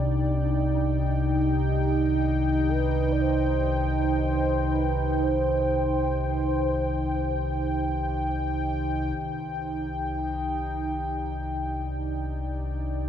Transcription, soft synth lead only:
Already playing: G4
1.19 G4
2.69 B4
3.12 D5
3.21 C5
4.20 C5
4.72 B4
5.23 C5

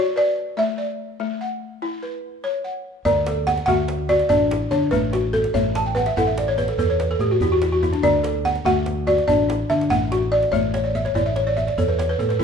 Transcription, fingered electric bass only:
3.05 D2
3.68 D2
4.30 A1
4.71 D3
4.91 A1
5.54 A1
6.16 A1
6.78 E2
7.19 A2
7.40 E2
8.02 D2
8.65 D2
9.28 A1
9.70 D3
9.89 A1
10.51 A1
11.14 A1
11.77 E2
12.18 A2
12.40 E2

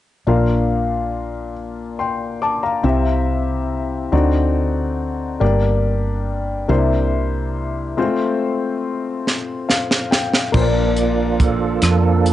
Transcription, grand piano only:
0.27 A#2 D4 F4 A#4 F5
1.99 G5 C6
2.42 A5 D6
2.63 F5 A#5
2.83 C3 C4 E4 G4 E5
4.12 D3 C4 D#4 F#4 D5
5.40 G2 A#3 D4 G4 D5
6.68 C3 A#3 D4 E4 C5
7.97 G#3 C4 F4 C5
8.04 A3
9.69 F5
10.11 G5
10.52 A#2 A#3 D4 F4 C5
10.61 D5

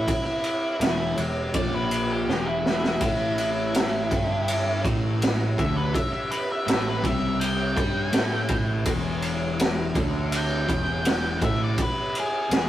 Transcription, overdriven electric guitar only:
0.82 E2
1.19 E2
1.55 A#2
2.28 E2
3.01 A2
4.11 G2
4.86 A2
5.59 D3
6.67 A2
7.04 C3
7.76 G3
8.13 A3
8.49 A2
8.86 E2
9.94 D3
10.68 E2
11.40 A2
12.51 E2

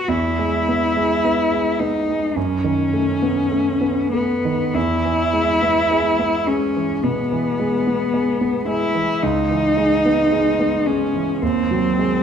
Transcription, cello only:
0.08 E4
1.79 D#4
2.36 C#4
4.13 B3
4.75 E4
6.48 C#4
7.03 B3
8.68 E4
9.23 D#4
10.86 C#4
11.42 C4

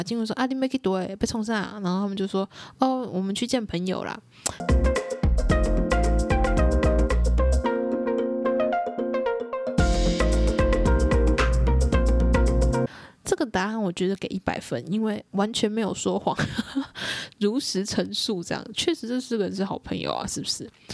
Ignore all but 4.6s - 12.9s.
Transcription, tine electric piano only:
4.70 A#3 C4 F4 C5
5.49 A3 D#4 F4 C5
5.91 A3 D#4 F4 C5
6.30 A3 D#4 F4 C5
6.57 A#3 D#4 G4 C5
6.84 A#3 D#4 G4 C5
7.64 A#3 C4 F4 C5
8.05 A#3 C4 F4 C5
8.44 A#3 C4 F4 C5
8.98 A#3 C4 F4 C5
9.78 A3 D#4 F4 C5
10.19 A3 D#4 F4 C5
10.58 A3 D#4 F4 C5
10.85 A#3 D#4 G4 C5
11.12 A#3 D#4 G4 C5
11.92 A#3 C4 F4 C5
12.34 A#3 C4 F4 C5
12.73 A#3 C4 F4 C5

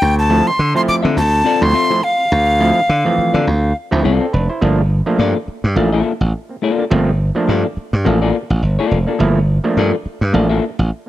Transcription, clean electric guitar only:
1.03 C4 F4 A4 E5
1.44 C4 F4 A4 D5
1.73 C4 F4 A4 E5
3.34 C4 F4 A4 D5
4.03 C4 F4 A4 D5
5.18 A#3 F4 A4 D5
5.76 A#3 F4 A4 D5
5.92 A#3 F4 A4 E5
6.62 A#3 F4 A4 D5
7.48 A#3 F4 A4 D5
8.05 A#3 F4 A4 E5
8.22 A#3 F4 A4 D5
8.79 A#3 F4 A4 D5
9.08 A#3 F4 A4 D5
9.77 A#3 F4 A4 D5
10.33 A#3 F4 A4 D5
10.49 A#3 F4 A4 E5

